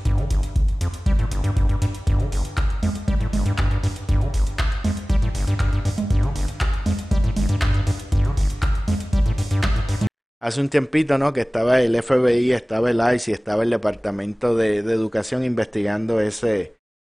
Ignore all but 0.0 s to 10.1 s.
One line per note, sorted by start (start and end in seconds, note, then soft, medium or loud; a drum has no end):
0.05 0.20 G2 loud
0.05 kick loud
0.05 closed hi-hat soft
0.18 0.25 D3 loud
0.18 closed hi-hat soft
0.30 0.41 G1 medium
0.30 kick medium
0.30 closed hi-hat medium
0.43 closed hi-hat soft
0.56 kick loud
0.56 closed hi-hat soft
0.68 closed hi-hat soft
0.81 0.88 F2 medium
0.81 closed hi-hat medium
0.94 closed hi-hat soft
1.06 1.13 G3 loud
1.06 kick loud
1.06 closed hi-hat soft
1.19 1.26 A2 medium
1.19 closed hi-hat soft
1.31 1.42 G1 medium
1.31 closed hi-hat medium
1.44 1.51 G2 medium
1.44 closed hi-hat soft
1.56 1.67 G2 medium
1.56 kick loud
1.56 closed hi-hat soft
1.69 1.76 G2 medium
1.69 closed hi-hat soft
1.82 1.86 G2 medium
1.82 closed hi-hat medium
1.94 closed hi-hat soft
2.07 2.21 G2 medium
2.07 kick loud
2.07 closed hi-hat soft
2.20 2.27 D3 medium
2.20 closed hi-hat soft
2.32 2.43 G1 medium
2.32 open hi-hat loud
2.45 closed hi-hat soft
2.57 kick loud
2.57 clap loud
2.57 closed hi-hat soft
2.70 closed hi-hat soft
2.83 2.90 F2 medium
2.83 open hi-hat medium
2.83 low conga medium
2.95 closed hi-hat soft
3.08 3.15 G3 loud
3.08 kick loud
3.08 closed hi-hat soft
3.08 low conga medium
3.20 3.27 A2 medium
3.20 closed hi-hat soft
3.33 3.43 G1 medium
3.33 open hi-hat medium
3.33 low conga medium
3.46 3.53 G2 medium
3.46 closed hi-hat soft
3.58 3.69 G2 medium
3.58 kick loud
3.58 clap loud
3.58 closed hi-hat soft
3.71 3.78 G2 medium
3.71 closed hi-hat soft
3.83 3.88 G2 medium
3.83 open hi-hat medium
3.96 closed hi-hat soft
4.09 4.23 G2 medium
4.09 kick loud
4.09 closed hi-hat soft
4.21 4.28 D3 medium
4.21 closed hi-hat soft
4.34 4.44 G1 medium
4.34 kick medium
4.34 open hi-hat loud
4.47 closed hi-hat soft
4.59 kick loud
4.59 clap loud
4.59 closed hi-hat soft
4.72 closed hi-hat soft
4.84 4.91 F2 medium
4.84 open hi-hat medium
4.84 low conga medium
4.97 closed hi-hat soft
5.09 5.17 G3 loud
5.09 kick loud
5.09 closed hi-hat soft
5.22 5.29 A2 medium
5.22 closed hi-hat soft
5.35 5.45 G1 medium
5.35 open hi-hat medium
5.47 5.54 G2 medium
5.47 closed hi-hat soft
5.60 5.70 G2 medium
5.60 kick loud
5.60 clap loud
5.60 closed hi-hat soft
5.73 5.80 G2 medium
5.73 closed hi-hat soft
5.85 5.89 G2 loud
5.85 open hi-hat medium
5.98 closed hi-hat soft
5.98 low conga medium
6.10 6.25 G2 loud
6.10 kick loud
6.10 closed hi-hat soft
6.23 6.30 D3 loud
6.23 closed hi-hat soft
6.36 6.46 G1 medium
6.36 open hi-hat medium
6.48 closed hi-hat medium
6.61 kick loud
6.61 clap loud
6.61 closed hi-hat medium
6.74 closed hi-hat soft
6.86 6.93 F2 medium
6.86 open hi-hat medium
6.86 low conga medium
6.99 closed hi-hat medium
7.11 7.18 G3 loud
7.11 kick loud
7.11 closed hi-hat soft
7.11 low conga medium
7.24 7.31 A2 medium
7.24 closed hi-hat soft
7.36 7.47 G1 medium
7.36 open hi-hat medium
7.36 low conga medium
7.49 7.56 G2 medium
7.49 closed hi-hat soft
7.61 7.72 G2 medium
7.61 kick loud
7.61 clap loud
7.61 closed hi-hat soft
7.74 7.81 G2 medium
7.74 closed hi-hat soft
7.87 7.91 G2 medium
7.87 open hi-hat medium
7.99 closed hi-hat medium
8.12 8.26 G2 loud
8.12 kick loud
8.12 closed hi-hat medium
8.25 8.32 D3 loud
8.25 closed hi-hat soft
8.37 8.48 G1 medium
8.37 kick medium
8.37 open hi-hat medium
8.50 closed hi-hat medium
8.62 kick loud
8.62 clap loud
8.62 closed hi-hat medium
8.75 closed hi-hat soft
8.88 8.95 F2 medium
8.88 open hi-hat medium
8.88 low conga medium
9.00 closed hi-hat medium
9.13 9.20 G3 loud
9.13 kick loud
9.13 closed hi-hat soft
9.26 9.33 A2 medium
9.26 closed hi-hat soft
9.38 9.42 G2 medium
9.38 open hi-hat loud
9.51 9.61 G2 medium
9.51 closed hi-hat soft
9.63 9.68 G3 loud
9.63 kick loud
9.63 clap loud
9.63 closed hi-hat medium
9.76 9.80 A2 medium
9.76 closed hi-hat soft
9.89 9.96 G2 medium
9.89 open hi-hat medium
10.01 10.07 A2 medium
10.01 closed hi-hat medium
10.01 low conga medium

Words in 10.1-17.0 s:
hace un tiempito, ¿no? Que estaba el FBI, estaba el ICE y estaba el Departamento de, de, Educación investigando ese,